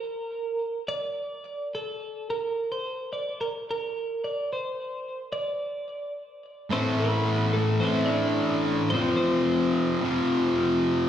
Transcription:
Already playing: A#4
0.88 D5
1.75 A4
2.30 A#4
2.72 C5
3.13 D5
3.41 A#4
3.71 A#4
4.24 D5
4.53 C5
5.33 D5
6.71 A2 E3 A3 C4 C5
6.99 B3 B4
7.53 A3 A4
7.80 A2 E3 A3 C4 C5
8.06 D4 D5
8.90 F2 C3 C5
8.95 F3 C4
9.16 C4 C5
10.02 F2 C3 F3

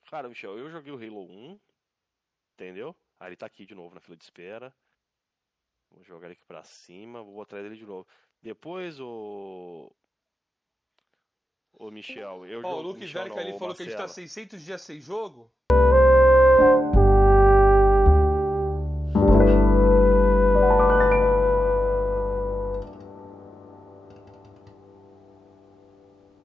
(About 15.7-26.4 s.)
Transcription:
Already playing: C2 A3 D4 G4 B4 D5
15.92 C5
16.58 D4 F#5, muted upright bass stroke
16.93 G1 G4
18.06 D2
19.15 G2
19.22 G3
19.28 G1 A3 B4
19.34 E4
19.40 B4
20.55 D5
20.62 F#5
20.70 A5
20.79 D6
20.90 F#6
21.00 A6
21.12 D7

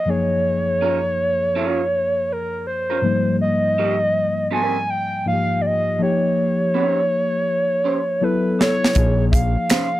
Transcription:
Already playing: D#5
0.05 F#2 F3 A#3 D#4
0.09 G#4 C#5
0.81 C#4 F4 A#4
1.55 C#4 F4 A#4
2.32 A#4
2.67 C5
2.90 C#4 F4 A#4
3.02 G#2 F3 A#3 D#4
3.06 G3
3.41 D#5
3.78 C4 G4 A#4
4.51 C4 G4 A#4 G#5
4.90 G5
5.25 G#2 F3 A#3 D#4 F4 F5
5.33 G4
5.61 D5
5.66 D#5
5.99 F3 A#3 D#4 C#5
6.03 G4
6.74 C#4 G4 C5
7.84 C#4 G4 C5
8.21 F#3 B3 E4 A4 B4
8.59 D4 A4 C#5, snare
8.84 snare
8.94 A#1 F3 A#3 D#4, kick, closed hi-hat
8.99 G#4
9.31 E5 F5, kick, closed hi-hat
9.70 C#4 G#4 C5, finger snap, snare, closed hi-hat

